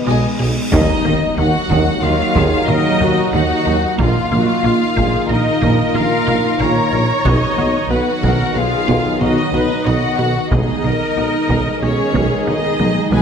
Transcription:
Already playing: D#3 G#3 B3 D#4 B4 D#5, cymbal swell
0.07 B1 B2 G#3 D#5 G#5
0.39 B1 B2 G#4 D#5 G#5
0.72 D#2 D#3 F#3 A#3 D#4 D#5, taiko, impact
1.05 D#2 D#3 A#3, taiko mid
1.38 D#2 D#3 A#3 F#4 F#5
1.70 D#2 D#3, taiko
2.02 D#2 D#3 F#3 D#4 F4 F5
2.35 D#2 D#3 G#4, taiko
2.67 D#2 D#3 A#3 D#4 A#4 D#5, taiko mid
3.00 D#2 D#3 A#3 F#4, taiko mid
3.33 D#2 D#3 D#4 F#4 F#5
3.65 D#2 D#3 D#4
3.98 A#1 A#2 D#3 A#3 D#4 F4 D#5 F5, taiko
4.31 A#1 A#2 F#3 A#3 F4, taiko mid
4.64 A#1 A#2 A#3 F4
4.96 A#1 A#2 A#3 G#4, taiko
5.29 A#1 A#2 D#4 A#4 D#5
5.62 A#1 A#2 A#3, taiko
5.94 A#1 A#2 A#3 F4 A#4 F5, taiko mid
6.27 A#1 A#2 A#3 F4, taiko mid
6.59 A#1 A#2 A#3 A#4 C#5 A#5
6.92 A#1 A#2 A#4
7.24 B1 B2 D#3 F#3 B3 D#4 D#5, taiko
7.57 B1 B2 B3 F#4, taiko mid
7.90 B1 B2 B3 F#4 B4 F#5
8.22 B1 B2 B3 A#4, taiko
8.55 B1 B2 F4 G#4 B4 F5
8.88 B1 B2 B3, taiko
9.21 B1 B2 B3 D#4 F#4 D#5, taiko mid
9.53 B1 B2 B3 F#4 B4, taiko mid
9.86 B1 B2 B3 F#4 D#5 F#5
10.18 B1 B2 F#4 B4
10.50 B1 B2 D#3 G#3 B3 D#4 G#4 D#5, taiko
10.83 B1 B2 B3 D#4 A#4, taiko mid
11.16 B1 B2 B3 D#4
11.48 B1 B2 G#3, taiko
11.81 B1 B2 C#4 G#4 C#5
12.14 B1 B2 G#3, taiko
12.46 B1 B2 B3 D#4 D#5, taiko mid
12.79 B1 B2 B3 D#4, taiko high
13.11 B1 B2 G#3 G#4 B4 G#5, taiko high

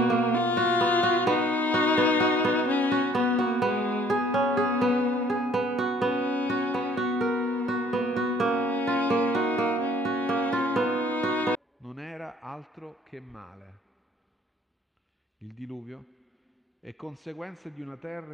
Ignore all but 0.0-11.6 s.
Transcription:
Already playing: B2 A#3 B3 F#4
0.10 A#3
0.34 F4
0.57 F#4
0.81 B3
1.03 F#4
1.27 B3 D#4
1.74 F#4
1.98 B3
2.20 F#4
2.45 B3
2.68 C#4
2.91 F#4
3.15 B3
3.39 A#3 F#4
3.62 G#3 B3
4.10 B3 G#4
4.34 C#4
4.57 G#4
4.81 B3
5.30 G#4
5.54 B3
5.78 F#4
6.01 B3 C#4
6.50 F#4
6.74 B3
6.96 B3 F#4
7.21 A#4
7.68 F#4
7.93 A#3 B3
8.16 B3 F#4
8.40 A#3 C#4
8.87 F4
9.10 A#3
9.35 D#4 F#4
9.58 A#3
9.82 C#4
10.05 F#4
10.29 A#3
10.53 F4
10.76 B3 D#4
11.23 F#4
11.47 B3

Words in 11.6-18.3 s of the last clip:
non era altro che male. Il diluvio è conseguenza di una terra